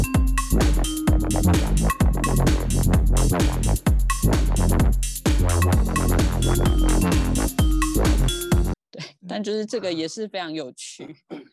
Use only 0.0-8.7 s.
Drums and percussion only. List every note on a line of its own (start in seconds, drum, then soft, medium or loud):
0.04 closed hi-hat medium
0.04 shaker medium
0.14 kick loud
0.14 closed hi-hat medium
0.14 shaker medium
0.27 shaker soft
0.38 open hi-hat loud
0.38 high woodblock medium
0.50 closed hi-hat medium
0.50 shaker medium
0.61 kick loud
0.61 snare loud
0.61 closed hi-hat medium
0.61 shaker medium
0.74 closed hi-hat soft
0.74 shaker soft
0.84 open hi-hat loud
0.97 closed hi-hat medium
0.97 shaker medium
1.07 kick loud
1.07 closed hi-hat medium
1.07 shaker medium
1.20 shaker soft
1.31 open hi-hat loud
1.43 closed hi-hat medium
1.43 shaker medium
1.54 kick loud
1.54 snare loud
1.54 closed hi-hat medium
1.54 shaker medium
1.67 closed hi-hat soft
1.67 shaker soft
1.77 open hi-hat loud
1.90 closed hi-hat medium
1.90 high woodblock medium
1.90 shaker medium
2.00 kick loud
2.00 closed hi-hat medium
2.00 shaker medium
2.13 shaker soft
2.24 open hi-hat loud
2.24 high woodblock medium
2.36 closed hi-hat medium
2.36 shaker medium
2.47 kick loud
2.47 snare loud
2.47 closed hi-hat medium
2.47 shaker medium
2.60 shaker soft
2.70 open hi-hat loud
2.83 closed hi-hat medium
2.83 shaker medium
2.93 kick loud
2.93 closed hi-hat medium
2.93 shaker medium
3.06 shaker soft
3.17 open hi-hat loud
3.29 closed hi-hat medium
3.29 shaker medium
3.40 kick loud
3.40 snare loud
3.40 closed hi-hat medium
3.40 shaker medium
3.53 closed hi-hat soft
3.53 shaker soft
3.63 open hi-hat loud
3.76 closed hi-hat medium
3.76 shaker medium
3.86 kick loud
3.86 closed hi-hat medium
3.86 shaker medium
3.99 shaker soft
4.10 open hi-hat loud
4.10 high woodblock medium
4.23 closed hi-hat medium
4.23 shaker medium
4.33 kick loud
4.33 snare loud
4.33 closed hi-hat medium
4.33 shaker medium
4.46 closed hi-hat soft
4.46 shaker soft
4.56 open hi-hat medium
4.69 closed hi-hat medium
4.69 shaker medium
4.80 kick loud
4.80 closed hi-hat medium
4.80 shaker medium
4.92 shaker soft
5.03 open hi-hat loud
5.16 closed hi-hat soft
5.16 shaker medium
5.26 kick loud
5.26 snare loud
5.26 closed hi-hat medium
5.26 shaker medium
5.39 closed hi-hat soft
5.39 shaker soft
5.49 open hi-hat medium
5.62 closed hi-hat medium
5.62 high woodblock medium
5.62 shaker medium
5.72 kick loud
5.72 closed hi-hat medium
5.72 ride medium
5.72 shaker medium
5.85 shaker soft
5.96 open hi-hat loud
5.96 high woodblock medium
6.09 closed hi-hat soft
6.09 shaker medium
6.19 kick loud
6.19 snare loud
6.19 closed hi-hat medium
6.19 ride medium
6.19 shaker medium
6.32 shaker soft
6.42 open hi-hat medium
6.55 closed hi-hat medium
6.55 shaker medium
6.66 kick loud
6.66 closed hi-hat medium
6.66 ride medium
6.66 shaker medium
6.78 shaker soft
6.89 open hi-hat loud
7.01 closed hi-hat medium
7.01 shaker medium
7.12 kick loud
7.12 snare loud
7.12 closed hi-hat medium
7.12 ride medium
7.12 shaker medium
7.25 closed hi-hat soft
7.25 shaker soft
7.35 open hi-hat medium
7.48 closed hi-hat medium
7.48 shaker medium
7.59 kick loud
7.59 closed hi-hat medium
7.59 ride medium
7.59 shaker medium
7.71 shaker soft
7.82 open hi-hat loud
7.82 high woodblock medium
7.95 closed hi-hat medium
7.95 shaker medium
8.05 kick loud
8.05 snare loud
8.05 closed hi-hat medium
8.05 ride medium
8.05 shaker medium
8.18 closed hi-hat soft
8.18 shaker soft
8.28 open hi-hat medium
8.41 closed hi-hat medium
8.41 shaker medium
8.52 kick loud
8.52 closed hi-hat medium
8.52 ride medium
8.52 shaker medium
8.65 shaker soft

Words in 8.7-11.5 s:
对，但就是这个也是非常有趣。